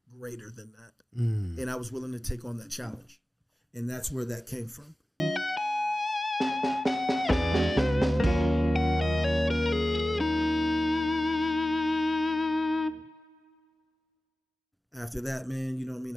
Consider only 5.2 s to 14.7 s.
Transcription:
Already playing: F#3 C#4 F4 D#5
5.36 F#5
5.57 G#5
6.40 snare
6.63 snare
6.85 F#5, snare
7.09 snare
7.29 E2 E3 B3 D4 G#4 B4, kick, snare
7.33 D5
7.52 G#3 D4 F#4, snare
7.76 C#2, snare
8.00 D2, snare
8.20 D#2 F#3 A#3 C#4, kick
8.24 C#4 F4, crash
8.76 F#5
9.01 D#5
9.24 C#5
9.50 A#4
9.72 G#4
10.20 D#4

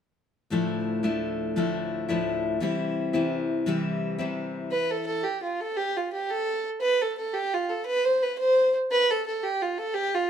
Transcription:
0.50 D2 A2 F3 A3 D4 E4
1.03 D2 A2 F3 A3 D4 E4
1.56 D2 A2 F3 A3 D4 E4
2.09 D2 A2 F3 A3 D4 E4
2.60 C3 E3 G3 C4 E4
3.13 C3 E3 G3 C4 E4
3.66 C3 E3 G3 C4 E4
4.18 C3 E3 G3 C4 E4
4.71 B4
4.91 A4
5.07 A4
5.23 G4
5.43 F4
5.61 A4
5.77 G4
5.97 F4
6.13 G4
6.30 A4
6.81 B4
7.01 A4
7.18 A4
7.34 G4
7.53 F4
7.69 A4
7.86 B4
8.05 C5
8.22 B4
8.38 C5
8.91 B4
9.10 A4
9.26 A4
9.43 G4
9.62 F4
9.78 A4
9.94 G4
10.14 F4

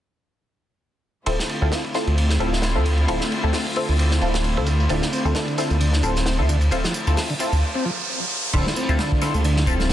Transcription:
1.26 D1 D3 A3 C4 E4 F4 A4, kick, ride
1.39 snare
1.49 ride
1.62 D2 C4 E4 F4 A4
1.72 snare, ride
1.85 kick
1.94 C4 E4 F4 A4, snare, ride
2.07 D2, ride
2.18 ride
2.30 snare
2.39 D1 C4 E4 F4 A4, kick, ride
2.53 snare
2.62 snare, ride
2.75 D2 C4 E4 F4 A4
2.85 kick, ride
2.98 ride
3.08 D1 C4 E4 F4 A4, kick, ride
3.21 snare
3.31 ride, tambourine
3.43 D2 C4 E4 F4 A4, tambourine
3.53 snare, open hi-hat
3.67 kick
3.76 C4 E4 F4 A4, kick, ride, tambourine
3.89 D2, ride, tambourine
3.99 ride, tambourine
4.11 snare
4.22 D1 C4 E4 F4 A4, ride, tambourine
4.34 snare
4.44 ride, tambourine
4.57 D2 C4 E4 F4 A4, kick
4.66 kick, ride, tambourine
4.80 tambourine
4.89 D1 D3 C4 E4 F4 A4, kick, ride, tambourine, riser
5.02 D3, snare, tambourine
5.12 C4, ride, tambourine
5.25 D2 C4 E4 F4 A4, tambourine
5.35 D3, snare, ride, tambourine
5.48 kick, tambourine
5.58 C4 E4 F4 A4, snare, ride, tambourine
5.70 D2 A3, ride, tambourine
5.80 D3, ride, tambourine
5.93 snare
6.03 D1 C4 E4 F4 A4, kick, ride, tambourine
6.16 snare, tambourine
6.26 snare, ride, tambourine
6.39 D2 D3 C4 E4 F4 A4
6.49 D3, kick, ride, tambourine
6.61 ride, tambourine
6.71 D1 C4 E4 F4 A4, kick, ride, tambourine
6.84 F3, snare, tambourine
6.94 ride, tambourine
7.07 D2 C4 E4 F4 A4, tambourine
7.17 snare, open hi-hat, tambourine
7.30 D3, kick, tambourine
7.39 C4 E4 F4 A4, kick, ride, tambourine
7.52 D2, ride, tambourine
7.75 C4
7.85 F3
8.53 D1 D3 A3 C4 E4 F4 A4, kick, crash, ride, tambourine
8.66 D3, snare
8.76 C4, ride, tambourine
8.89 D2 C4 E4 F4 A4, tambourine
8.99 D3, snare, ride, tambourine
9.12 kick
9.22 C4 E4 F4 A4, snare, ride, tambourine
9.34 D2 A3, ride, tambourine
9.44 D3, ride, tambourine
9.56 snare
9.66 D1 C4 E4 F4 A4, kick, ride, tambourine
9.80 snare, tambourine
9.90 snare

